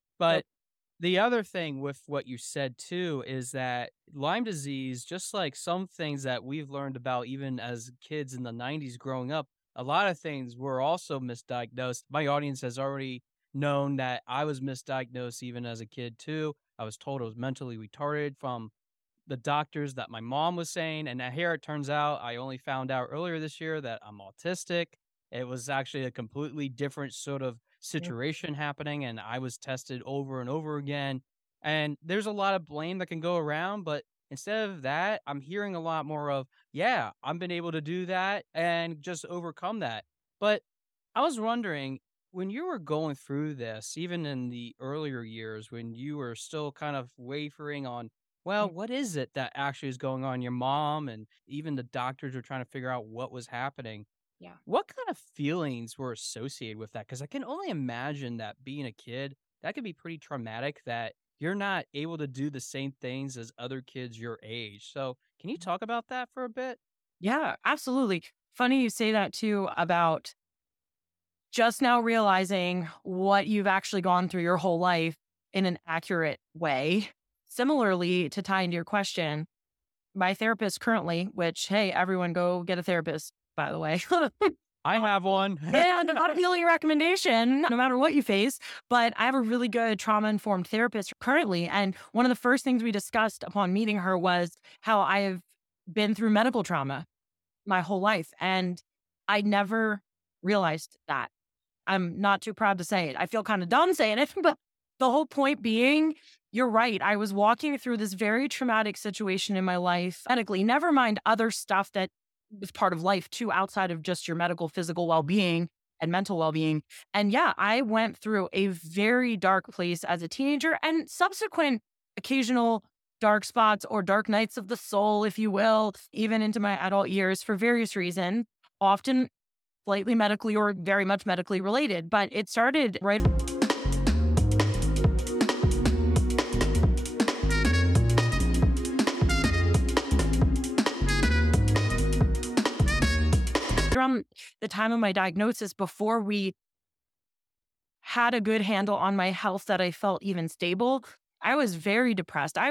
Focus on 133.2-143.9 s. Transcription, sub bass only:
X:1
M:4/4
L:1/16
Q:"Swing 16ths" 1/4=134
K:Abdor
V:1 name="Sub bass" clef=bass
A,,, z4 G,,,2 E,,3 A,,3 E,,, A,,,2 | A,,, z4 G,,,2 E,,3 z3 E,,, A,,, E,, | B,,, z4 A,,,2 F,,3 B,,3 F,,, B,,,2 | B,,, z4 A,,,2 F,,3 z3 D,, A,,, B,,, |
A,,, z4 G,,,2 E,,3 A,,3 E,,, A,,,2 | z4 z G,,,2 E,,3 z3 E,,, A,,, E,, |]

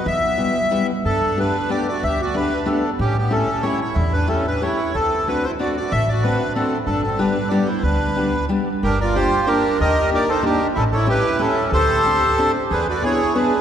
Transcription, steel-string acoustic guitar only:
X:1
M:3/4
L:1/8
Q:"Swing" 1/4=185
K:Em
V:1 name="Steel-string acoustic guitar"
z2 [G,B,EG] z [G,B,EG] z | [K:G] z2 [A,B,DG] z [A,B,DG] z | z2 [A,B,DG] z [A,B,DG] z | z2 [A,^CEG] z [A,CEG] z |
z2 [A,^CEG] z [A,CEG] z | z2 [A,CDF] z [A,CDF] z | z2 [A,CDF] z [A,CDF] z | z2 [G,B,DG] z [G,B,DG] z |
z2 [G,B,DG] z [G,B,DG] z | [K:Dphr] z2 [B,DFG] z [B,DFG] z | z2 [B,DEG] z [B,DEG] z | z2 [A,^C=EG] z [A,CEG] z |
z2 [A,CDG] z [A,CDG] z | z2 [=B,D=E^G] z [B,DEG] z |]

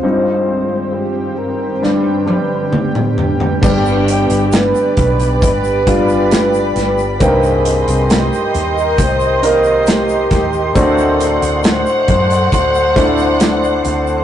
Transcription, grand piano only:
X:1
M:4/4
L:1/8
Q:1/4=67
K:Gphr
V:1 name="Grand piano"
[G,CE]4 [G,=B,D] [G,B,D]3 | [G,=B,DG]4 z [G,B,DF]3 | [B,CEg]4 z [B,CEB]3 | [=A,CD^F]4 z [A,CD=E]3 |]
V:2 name="Grand piano" clef=bass
G,,3 z [G,,D,]3 z | [G,,D,]3 z4 z | G,,3 z4 z | =A,,3 z4 z |]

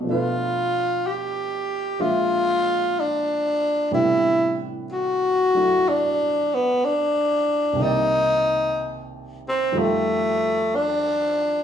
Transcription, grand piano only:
X:1
M:4/4
L:1/8
Q:"Swing" 1/4=62
K:Ador
V:1 name="Grand piano" clef=bass
[B,,=F,A,DB]4 [^A,,^E,^G,D=e]4 | [A,,C,E,G,B,D]3 [F,A,DE]4- [F,A,DE] | [C,,C,_E,_B,d]4 [=F,,E,G,A,=F]4 |]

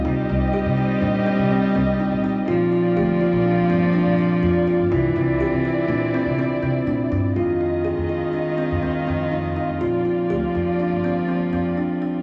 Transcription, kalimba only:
X:1
M:5/4
L:1/8
Q:1/4=123
K:Fdor
V:1 name="Kalimba"
E E G E D C C C E E | F F G F D C D D F F | =E E G E D C C C D D | F F A F D C C C E E |
F F G F D C C C D D |]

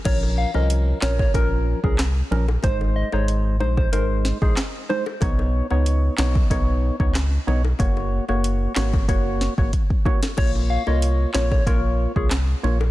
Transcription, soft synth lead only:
X:1
M:4/4
L:1/16
Q:1/4=93
K:Bbm
V:1 name="Soft synth lead"
d z f e z2 d d B z2 A z4 | c z e d z2 c c B z2 A z2 c z | z16 | z16 |
d z f e z2 d d B z2 A z4 |]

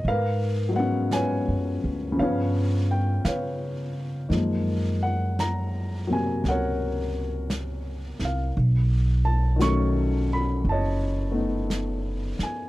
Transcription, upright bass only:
X:1
M:4/4
L:1/8
Q:"Swing" 1/4=56
K:Gblyd
V:1 name="Upright bass" clef=bass
A,,2- (3A,, G,, =D,, =G,,2 ^C,2 | G,,4 D,,3 C,, | =B,,,4 ^F,,,3 z |]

